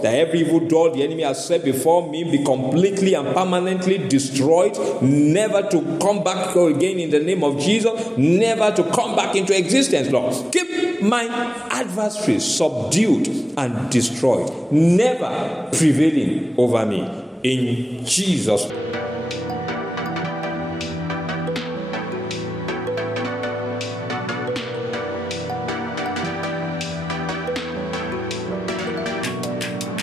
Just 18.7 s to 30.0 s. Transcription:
Already playing: F#2 E3 A#3 D4 E4 G4 A#4 D5 F#5
18.75 A#4
18.93 A#3 E4 G4 D5 F#5
19.31 open hi-hat
19.50 F#5
19.68 A#3 E4 G4 D5 F#5
19.97 A#3 E4 G4 D5 F#5
20.06 F#5
20.16 A#3 E4 G4 D5 F#5
20.23 E2 E3 B3 D4 E4 G4 D5 G5
20.27 D5
20.43 B3 E4 G4 D5 G5
20.81 open hi-hat
21.10 B3 E4 G4 D5 G5
21.29 B3 E4 G4 D5 G5
21.47 B4
21.56 B3 E4 A4 C#5 G5, snare
21.73 A2 G3 A3 B3 C#4 E4 B4 C#5
21.93 B3 E4 A4 C#5 G5
22.12 F#4
22.31 open hi-hat
22.68 B3 E4 F#4 A4 C#5 G5
22.87 B4
22.97 B3 E4 A4 C#5 E5 G5
23.16 B3 E4 A4 C#5 G5
23.23 B2 F#3 A3 B3 D4 F#4 A4 D5 F#5 C#6
23.27 D5
23.43 B3 F#4 A4 D5 F#5
23.81 open hi-hat
24.10 B3 F#4 A4 D5 F#5
24.29 B3 F#4 A4 D5 F#5
24.47 B4
24.55 F#2 E3 A#3 E4 G4 A#4 D5 F#5, snare
24.75 A#4
24.93 A#3 E4 G4 D5 F#5
25.31 open hi-hat
25.50 F#5
25.68 A#3 E4 G4 D5 F#5
25.97 A#3 E4 G4 D5 F#5
26.06 F#5
26.16 A#3 E4 G4 D5 F#5
26.23 E2 E3 B3 E4 G4 D5 G5
26.27 D5
26.43 B3 E4 G4 D5 G5
26.81 open hi-hat
27.10 B3 E4 G4 D5 G5
27.29 B3 E4 G4 D5 G5
27.47 B4
27.56 B3 E4 A4 C#5 G5, snare
27.73 G3 A3 E4 B4
27.77 C#5
27.93 B3 E4 A4 C#5 G5
28.12 F#4
28.31 open hi-hat
28.48 F#3 E4 G4 A#4 D5
28.68 A#3 E4 F#4 G4 D5 E5
28.79 A#3 E4 G4 D5 F#5
28.87 A#4
28.97 E5
29.06 A#3 E4 G4 D5 G5
29.23 B2 F#3 A3 B3 D4 F#4 A4 D5, clap, closed hi-hat, riser
29.27 C#6
29.43 B3 F#4 A4 D5 F#5, closed hi-hat
29.62 clap, closed hi-hat
29.81 closed hi-hat

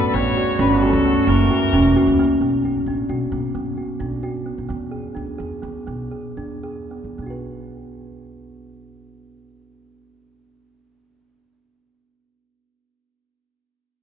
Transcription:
Already playing: D3 B3 A4 B4
0.13 A1 C#3 G3 B3 F#4 C#5
0.37 F#4
0.59 G1 C#4 B4
0.82 F#4 A4
0.93 C#2
1.05 A3
1.27 F#1 E3 A#3 A#4
1.51 F#4
1.73 E1 C#4
1.96 F#4
2.07 C#2
2.19 A#3
2.41 B1 B3
2.65 F#4
2.86 A1 D4
3.09 B1 F#4
3.32 B1 B3
3.54 F#2 B3
3.77 F#4
4.00 B1 D4
4.23 F#4
4.46 B3
4.58 B1
4.69 E2 B3
4.91 G#4
5.15 D2 D4
5.38 E2 G#4
5.62 E2 B3
5.87 B1 B3
6.11 G#4
6.37 E2 D4
6.63 G#4
6.91 B3
7.04 E3
7.18 B1 B3
7.22 D4 F#4
7.30 B4

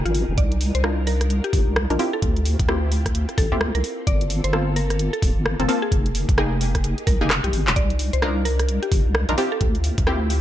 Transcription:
Already playing: D#4 G4 G#4 A#4
0.05 G#1 F4, closed hi-hat
0.15 open hi-hat
0.29 F1
0.38 C2 D4 F4 A#4 D5, kick, closed hi-hat
0.52 closed hi-hat
0.61 open hi-hat
0.75 C2 C5, closed hi-hat
0.84 D4 D#4 F4 A#4, cross-stick
1.07 A#4, open hi-hat
1.21 cross-stick, closed hi-hat
1.30 closed hi-hat
1.44 G4, closed hi-hat
1.53 G1, kick, open hi-hat
1.67 C2
1.76 cross-stick
1.90 A#1 D4 D#4 F4 A#4, closed hi-hat
1.99 C4 E4 F4 G4, open hi-hat
2.13 A4
2.22 D2, kick, closed hi-hat
2.36 closed hi-hat
2.45 open hi-hat
2.59 D2, kick, closed hi-hat
2.68 C4 E4 F4 G4, cross-stick
2.92 open hi-hat
3.06 kick, cross-stick, closed hi-hat
3.15 closed hi-hat
3.29 cross-stick, closed hi-hat
3.38 A1 A4, kick, open hi-hat
3.52 D2 C4 E4 F4 G4
3.61 cross-stick
3.75 C2 A#4, closed hi-hat
3.84 A#3 F4 A4, open hi-hat
4.07 G1 D5, kick, closed hi-hat
4.21 closed hi-hat
4.30 open hi-hat
4.44 G1 C5, closed hi-hat
4.53 A#3 C4 F4 A4, cross-stick
4.76 A#4, open hi-hat
4.90 cross-stick, closed hi-hat
4.99 closed hi-hat
5.13 A4, closed hi-hat
5.22 D1, kick, open hi-hat
5.36 G1
5.46 cross-stick
5.59 F1 A#3 C4 F4 A4, closed hi-hat
5.68 A#3 C4 F4 A4, open hi-hat
5.82 G#4
5.92 F1 D#4 G4 G#4, kick, closed hi-hat
6.06 closed hi-hat
6.15 open hi-hat
6.29 F1, kick, closed hi-hat
6.38 A#3 D#4 G4 G#4, cross-stick
6.61 open hi-hat
6.75 kick, cross-stick, closed hi-hat
6.84 closed hi-hat
6.98 closed hi-hat
7.07 C2 A#4, kick, open hi-hat
7.21 F1 A#3 D#4 G4 G#4
7.30 cross-stick, clap
7.44 C2 G4, closed hi-hat
7.53 G#1, open hi-hat
7.67 D#1, clap
7.76 C2 D4 F4 A#4 D5, kick, closed hi-hat
7.90 closed hi-hat
7.99 open hi-hat
8.13 C2 C5, closed hi-hat
8.22 D4 D#4 F4 A#4, cross-stick
8.45 A#4, open hi-hat
8.59 cross-stick, closed hi-hat
8.69 closed hi-hat
8.83 G4, closed hi-hat
8.92 G1, kick, open hi-hat
9.06 C2
9.15 cross-stick
9.29 A#1 D4 D#4 F4 A#4, closed hi-hat
9.38 C4 E4 F4 G4, open hi-hat
9.52 A4
9.61 D2, kick, closed hi-hat
9.75 closed hi-hat
9.84 open hi-hat
9.98 D2, kick, closed hi-hat
10.07 C4 E4 F4 G4, cross-stick
10.30 open hi-hat

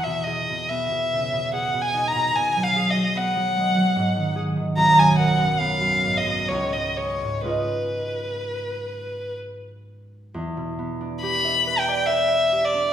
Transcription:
Already playing: E2 E4 G#4
0.03 B2 E5
0.24 G#4 D#5
0.50 B2
0.68 B3 E5
0.91 B2
1.14 C#3
1.33 B2
1.53 G#4 F#5
1.74 B2
1.81 G#5
1.94 D#4
2.08 A#5
2.15 B2
2.35 B2 G#5
2.56 F#3
2.63 F5
2.76 G#4
2.90 D#5
2.96 F#3
3.15 B3 F#5
3.36 F#3
3.56 G#3
3.76 F#3
3.96 G#2
4.17 D#3
4.36 G#4
4.57 D#3
4.77 B1 A#5
4.97 F#2 G#5
5.18 A#4 F#5
5.38 F#2
5.60 B3 F5
5.81 F#2
6.03 G#2
6.17 D#5
6.26 F#2
6.48 C#2 C#5
6.73 G#2 D#5
6.97 G#4 C#5
7.22 G#2
7.43 G#2 G#3 F4 G#4 B4
7.47 D#5
10.34 E2
10.57 B2
10.79 B3
11.01 D4
11.22 G4 B5
11.45 E5
11.67 B4
11.79 G5
11.88 D5
12.06 B4 E5
12.31 E5
12.52 G4
12.65 D5
12.74 D4

